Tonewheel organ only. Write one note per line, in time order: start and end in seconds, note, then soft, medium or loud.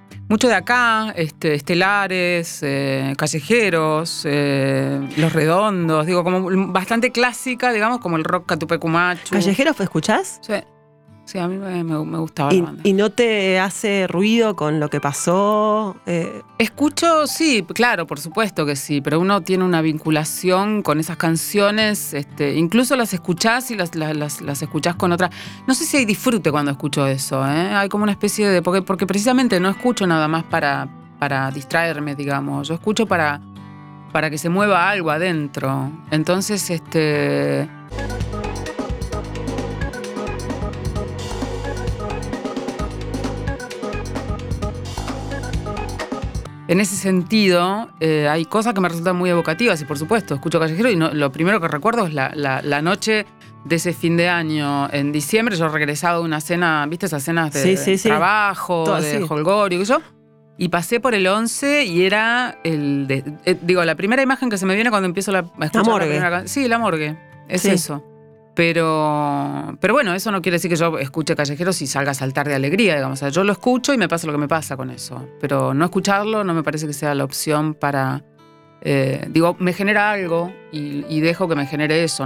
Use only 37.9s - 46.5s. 37.98 38.06 C#4 medium
38.10 38.17 B3 medium
38.33 38.43 G#3 medium
38.44 38.51 G#4 loud
38.66 38.71 D#4 medium
38.79 38.86 G#3 loud
39.12 39.20 G#3 loud
39.81 39.89 C#4 medium
39.93 40.00 B3 medium
40.16 40.26 G#3 medium
40.27 40.35 G#4 loud
40.50 40.54 D#4 medium
40.62 40.69 G#3 loud
40.96 41.03 G#3 loud
41.64 41.72 C#4 medium
41.76 41.83 B3 medium
41.99 42.09 G#3 medium
42.10 42.18 G#4 medium
42.33 42.38 D#4 medium
42.45 42.52 G#3 loud
42.79 42.87 G#3 loud
43.48 43.55 C#4 medium
43.60 43.67 B3 medium
43.83 43.92 G#3 medium
43.93 44.01 G#4 loud
44.16 44.21 D#4 medium
44.28 44.35 G#3 loud
44.62 44.70 G#3 loud
45.31 45.39 C#4 medium
45.43 45.50 B3 medium
45.66 45.76 G#3 medium
45.77 45.84 G#4 loud
45.99 46.04 D#4 medium
46.12 46.19 G#3 loud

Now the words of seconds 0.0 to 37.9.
mucho de acá, este, estelares, eh, callejeros, eh, los redondos, digo, como bastante clásica, digamos, como el rock catupecumacho. ¿Callejeros escuchás? Sí. Sí, a mí me, gustaba ¿Y, la banda. ¿Y no te hace ruido con lo que pasó? Eh, Escucho, sí, claro, por supuesto que sí, pero uno tiene una vinculación con esas canciones, este, incluso las escuchás y las, las, las, escuchás con otra. No sé si hay disfrute cuando escucho eso, ¿eh? hay como una especie de. Porque, porque precisamente no escucho nada más para, para distraerme, digamos. Yo escucho para, para que se mueva algo adentro. Entonces, este